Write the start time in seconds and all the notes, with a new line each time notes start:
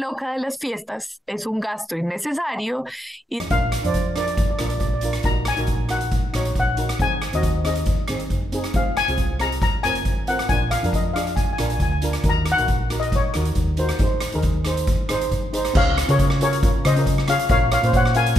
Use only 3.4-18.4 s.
Already playing: D#5
3.50 A#1 D4 F4 A#4 F5, kick, closed hi-hat
3.72 cross-stick, closed hi-hat
3.83 F2 D4 F4 C5 D5, closed hi-hat
3.94 kick, closed hi-hat
4.15 D4 F4 A#4 D5, cross-stick, closed hi-hat
4.26 D5, closed hi-hat
4.35 D5, kick, closed hi-hat
4.42 D5
4.51 D5
4.59 A#1 D4 F4 A#4 D5, cross-stick, closed hi-hat
4.65 D5
4.70 D5, closed hi-hat
4.80 A#1 D5, kick, closed hi-hat
4.87 D5
4.94 D5
5.01 D4 F4 A#4, closed hi-hat
5.13 cross-stick, closed hi-hat
5.23 A#1 D#4 F#4 A#4 A#5, kick, closed hi-hat
5.45 G#5, cross-stick, closed hi-hat
5.57 A#1 D#4 F#4 A#4, closed hi-hat
5.67 kick, closed hi-hat
5.89 D#4 F#4 A#4 F#5, cross-stick, closed hi-hat
6.01 closed hi-hat
6.11 kick, closed hi-hat
6.33 A#1 D#4 F#4 C#5, cross-stick, closed hi-hat
6.45 closed hi-hat
6.55 A#1, kick, closed hi-hat
6.60 F#5
6.77 D#4 F#4 A#4, closed hi-hat
6.89 cross-stick, closed hi-hat
6.99 G#1 C4 D#4 G#4 G#5, kick, closed hi-hat
7.22 cross-stick, closed hi-hat
7.33 D#2 C4 D#4 F#4 D#5, closed hi-hat
7.43 kick, closed hi-hat
7.64 C4 D#4 G#4 D#5, cross-stick, closed hi-hat
7.75 closed hi-hat
7.86 kick, closed hi-hat
8.08 G#1 C4 D#4 G#4, cross-stick, closed hi-hat
8.20 closed hi-hat
8.30 F#1, kick, closed hi-hat
8.52 C4 D#4 G#4, closed hi-hat
8.64 cross-stick, closed hi-hat
8.74 F1 C4 F4 G#4 F5, kick, closed hi-hat
8.97 G#5, cross-stick, closed hi-hat
9.08 C2 C4 F4 G#4, closed hi-hat
9.18 kick, closed hi-hat
9.40 C4 F4 G#4 A#5, cross-stick, closed hi-hat
9.52 closed hi-hat
9.62 A#5, kick, closed hi-hat
9.83 F1 C4 F4 A#4 G#5, cross-stick, closed hi-hat
9.95 closed hi-hat
10.05 G#1, kick, closed hi-hat
10.27 C4 F4 A#4 F#5, closed hi-hat
10.39 cross-stick, closed hi-hat
10.49 A#1 D4 F4 A#4 G#5, kick, closed hi-hat
10.71 F5, cross-stick, closed hi-hat
10.83 F2 D4 F4 A#4, closed hi-hat
10.93 D#5, kick, closed hi-hat
11.13 D4 F4 G#4 F5, cross-stick, closed hi-hat
11.27 closed hi-hat
11.36 G#5, kick, closed hi-hat
11.45 G#5
11.53 G#5
11.58 A#1 D4 F4 A#4 G#5, cross-stick, closed hi-hat
11.68 G#5, closed hi-hat
11.74 G#5
11.80 D2 G#5, kick, closed hi-hat
11.92 G#5
12.02 D4 F4 A#4, closed hi-hat
12.13 cross-stick, closed hi-hat
12.23 D#2 D#4 F#4 A#4, kick, closed hi-hat
12.29 A#5
12.46 cross-stick, closed hi-hat
12.52 F#5
12.57 A#1 D#4 F#4 A#4, closed hi-hat
12.68 kick, closed hi-hat
12.90 D#4 F#4 A#4, cross-stick, closed hi-hat
13.00 D#5, closed hi-hat
13.12 C#5, kick, closed hi-hat
13.34 D#2 D#4 F#4 A#4, cross-stick, closed hi-hat
13.45 closed hi-hat
13.55 D#2, kick, closed hi-hat
13.77 D#4 F#4 A#4 C5, closed hi-hat
13.89 cross-stick, closed hi-hat
13.99 G#1 D#4 G#4 C5, kick, closed hi-hat
14.20 cross-stick, closed hi-hat
14.32 D#2 D#4 G#4 A#4, closed hi-hat
14.42 kick, closed hi-hat
14.65 D#4 G#4 C5, cross-stick, closed hi-hat
14.77 closed hi-hat
14.87 kick, closed hi-hat
15.09 G#1 D#4 G#4 C5, cross-stick, closed hi-hat
15.21 closed hi-hat
15.31 G#1, kick, closed hi-hat
15.53 D#4 G#4 C5, closed hi-hat
15.65 cross-stick, closed hi-hat
15.74 C#2 C#4 F4 G#4 C#5 F5, kick, crash
15.98 cross-stick, closed hi-hat
16.08 C#3 C#4 F4 G#4 A#4 C#5, closed hi-hat
16.19 kick, closed hi-hat
16.30 cross-stick
16.40 C#4 F4 G#4 A#4 C#5, closed hi-hat
16.53 closed hi-hat
16.63 C#4 F4 A#4, kick, closed hi-hat
16.85 C#3 C5 D#5, cross-stick, closed hi-hat
16.96 C#4 F4 A#4, closed hi-hat
17.06 kick, closed hi-hat
17.18 cross-stick
17.28 C#4 F4 G#4 C#5 F5, cross-stick, closed hi-hat
17.39 closed hi-hat
17.49 A#1 C#4 F4 A#4 C#5 F5, kick, closed hi-hat
17.72 C#5 F5, cross-stick, closed hi-hat
17.83 A#2 C#4 F4 C5, closed hi-hat
17.93 C#5 F#5, kick, closed hi-hat
18.05 cross-stick
18.15 C#4 F4 A#4 F5 G#5, closed hi-hat
18.26 closed hi-hat
18.35 closed hi-hat